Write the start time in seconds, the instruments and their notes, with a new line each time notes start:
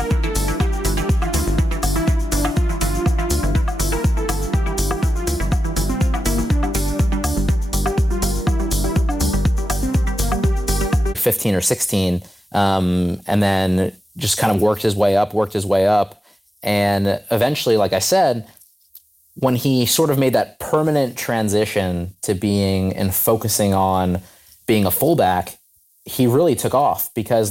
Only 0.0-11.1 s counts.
Already playing: ambient pad G3 D4 E4 F4
0.00 analog synth lead A#4
0.10 synth arpeggio sound E3 E4, kick, shaker
0.23 synth arpeggio sound E3 E4, analog synth lead A4, shaker
0.35 analog synth bass G1, open hi-hat, shaker
0.47 synth arpeggio sound E3 E4, shaker
0.60 synth arpeggio sound E3 E4, analog synth lead G4, kick, low woodblock, shaker
0.73 shaker
0.85 analog synth bass G1, synth arpeggio sound E3 E4, open hi-hat, shaker
0.97 synth arpeggio sound E3 E4, analog synth lead G4, shaker
1.09 kick, shaker
1.22 synth arpeggio sound E3 E4, analog synth lead F4, low woodblock, shaker
1.34 analog synth bass D2, synth arpeggio sound E3 E4, open hi-hat, shaker
1.47 analog synth bass G1, shaker
1.58 synth arpeggio sound E3 E4, kick, shaker
1.71 synth arpeggio sound E3 E4, shaker
1.83 analog synth bass G1, open hi-hat, low woodblock, shaker
1.96 synth arpeggio sound E3 E4, analog synth lead E4, shaker
2.07 synth arpeggio sound E3 E4, kick, shaker
2.20 shaker
2.32 analog synth bass G1, synth arpeggio sound E3 E4, analog synth lead D4, open hi-hat, shaker
2.44 synth arpeggio sound E3 E4, low woodblock, shaker
2.56 analog synth lead F4, kick, shaker
2.69 synth arpeggio sound E3 E4, shaker
2.81 analog synth bass G1, synth arpeggio sound E3 E4, analog synth lead F4, open hi-hat, shaker
2.95 shaker
3.06 synth arpeggio sound E3 E4, kick, low woodblock, shaker
3.18 synth arpeggio sound E3 E4, analog synth lead F4, shaker
3.30 analog synth bass D2, open hi-hat, shaker
3.43 analog synth bass G1, synth arpeggio sound E3 E4, shaker
3.55 synth arpeggio sound E3 E4, kick, shaker
3.68 low woodblock, shaker
3.79 analog synth bass G1, synth arpeggio sound E3 E4, open hi-hat, shaker
3.92 synth arpeggio sound E3 E4, analog synth lead A#4, shaker
4.04 kick, shaker
4.17 synth arpeggio sound E3 E4, analog synth lead A4, shaker
4.29 analog synth bass G1, synth arpeggio sound E3 E4, open hi-hat, low woodblock, shaker
4.42 shaker
4.53 synth arpeggio sound E3 E4, analog synth lead G4, kick, shaker
4.66 synth arpeggio sound E3 E4, shaker
4.78 analog synth bass G1, open hi-hat, shaker
4.91 synth arpeggio sound E3 E4, analog synth lead G4, low woodblock, shaker
5.03 synth arpeggio sound E3 E4, kick, shaker
5.15 analog synth lead F4, shaker
5.27 analog synth bass D2, synth arpeggio sound E3 E4, open hi-hat, shaker
5.40 analog synth bass G1, synth arpeggio sound E3 E4, shaker
5.52 kick, low woodblock, shaker
5.64 synth arpeggio sound E3 E4, shaker
5.76 analog synth bass G1, synth arpeggio sound E3 E4, open hi-hat, shaker
5.89 analog synth lead C4, shaker
6.01 synth arpeggio sound F4 F5, kick, shaker
6.14 synth arpeggio sound E3 E4, low woodblock, shaker
6.25 analog synth bass G1, analog synth lead A#3, synth arpeggio sound E4 E5, open hi-hat, shaker
6.38 synth arpeggio sound E3 E4, shaker
6.50 analog synth lead D4, ambient pad D4 A#4, kick, shaker
6.63 synth arpeggio sound G3 G4, low woodblock, shaker
6.75 analog synth bass G1, synth arpeggio sound G3 G4, analog synth lead D4, open hi-hat, shaker
6.88 shaker
6.99 synth arpeggio sound G3 G4, kick, shaker
7.12 synth arpeggio sound G3 G4, analog synth lead D4, shaker
7.24 analog synth bass D2, open hi-hat, low woodblock, shaker
7.37 analog synth bass G1, synth arpeggio sound G3 G4, shaker
7.48 synth arpeggio sound G3 G4, kick, shaker
7.62 shaker
7.73 analog synth bass G1, synth arpeggio sound G3 G4, open hi-hat, shaker
7.86 synth arpeggio sound G3 G4, analog synth lead G4, low woodblock, shaker
7.98 kick, shaker
8.10 synth arpeggio sound G3 G4, analog synth lead F4, shaker
8.22 analog synth bass G1, synth arpeggio sound G3 G4, open hi-hat, shaker
8.35 shaker
8.47 synth arpeggio sound G3 G4, analog synth lead E4, kick, low woodblock, shaker
8.59 synth arpeggio sound G3 G4, shaker
8.71 analog synth bass G1, open hi-hat, shaker
8.84 synth arpeggio sound G3 G4, analog synth lead E4, shaker
8.96 synth arpeggio sound G3 G4, kick, shaker
9.09 analog synth lead D4, low woodblock, shaker
9.20 analog synth bass D2, synth arpeggio sound G3 G4, open hi-hat, shaker
9.33 analog synth bass G1, synth arpeggio sound G3 G4, shaker
9.45 kick, shaker
9.57 synth arpeggio sound G3 G4, shaker
9.70 analog synth bass G1, synth arpeggio sound G3 G4, open hi-hat, low woodblock, shaker
9.82 analog synth lead C4, shaker
9.94 synth arpeggio sound G3 G4, kick, shaker
10.07 synth arpeggio sound G3 G4, shaker
10.19 analog synth bass G1, analog synth lead A#3, open hi-hat, shaker
10.32 synth arpeggio sound G3 G4, low woodblock, shaker
10.43 synth arpeggio sound G3 G4, analog synth lead G4, kick, shaker
10.56 shaker
10.68 analog synth bass G1, synth arpeggio sound G3 G4, analog synth lead G4, open hi-hat, shaker
10.80 synth arpeggio sound G3 G4, shaker
10.93 kick, low woodblock, shaker
11.05 synth arpeggio sound G3 G4, analog synth lead G4, shaker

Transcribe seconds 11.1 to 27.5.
15 or 16, um, and then just kind of worked his way up, worked his way up, and eventually, like I said, when he sort of made that permanent transition to being and focusing on being a fullback, he really took off because,